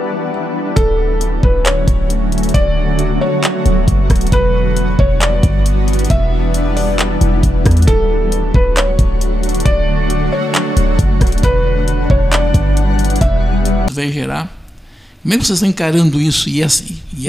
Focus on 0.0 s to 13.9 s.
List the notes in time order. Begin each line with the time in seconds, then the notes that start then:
Already playing: E3 G3 B3 D4 E4 D5 F#5
0.76 D1 D3 F#3 A3 C#4 F#4 A4, kick, closed hi-hat
1.21 closed hi-hat
1.43 D1 B4, kick
1.66 C#5, clap, closed hi-hat
1.88 D1, kick, closed hi-hat
2.10 closed hi-hat
2.32 closed hi-hat
2.38 closed hi-hat
2.43 closed hi-hat
2.49 closed hi-hat
2.54 D1 B3 D5, kick, closed hi-hat
2.99 closed hi-hat
3.21 C#5
3.43 clap, closed hi-hat
3.66 D1, closed hi-hat
3.88 F#1, kick, closed hi-hat
4.10 D1, kick, cross-stick, closed hi-hat
4.16 closed hi-hat
4.21 closed hi-hat
4.27 closed hi-hat
4.32 E1 E3 G3 B3 D4 B4, kick, closed hi-hat
4.77 closed hi-hat
4.99 E1 C#5, kick
5.21 D5, clap, closed hi-hat
5.43 G1, kick, closed hi-hat
5.66 closed hi-hat
5.88 closed hi-hat
5.93 closed hi-hat
5.99 closed hi-hat
6.05 closed hi-hat
6.10 E1 E4 E5, kick, closed hi-hat
6.54 closed hi-hat
6.76 D5, open hi-hat
6.99 clap, closed hi-hat
7.21 E1, closed hi-hat
7.43 E1, kick, closed hi-hat
7.66 E2, kick, cross-stick, closed hi-hat
7.71 closed hi-hat
7.77 closed hi-hat
7.82 closed hi-hat
7.87 D1 D3 F#3 A3 D4 F#4 A4 F#5 C#6, kick, closed hi-hat
8.32 closed hi-hat
8.54 D1 B4, kick
8.77 C#5, clap, closed hi-hat
8.99 D1, kick, closed hi-hat
9.21 closed hi-hat
9.43 closed hi-hat
9.49 closed hi-hat
9.55 closed hi-hat
9.60 closed hi-hat
9.65 D1 D5, kick, closed hi-hat
10.10 closed hi-hat
10.32 C#5
10.55 clap, closed hi-hat
10.77 D1, closed hi-hat
10.99 F#1, kick, closed hi-hat
11.21 D1, kick, cross-stick, closed hi-hat
11.27 closed hi-hat
11.32 closed hi-hat
11.38 closed hi-hat
11.43 E1 E3 G3 B3 D4 G4 B4 F#5, kick, closed hi-hat
11.88 closed hi-hat
12.10 E1 C#5, kick
12.32 D5, clap, closed hi-hat
12.54 G1, kick, closed hi-hat
12.77 closed hi-hat
12.99 closed hi-hat
13.05 closed hi-hat
13.10 closed hi-hat
13.16 closed hi-hat
13.21 E1 D4 E5, kick, closed hi-hat
13.65 closed hi-hat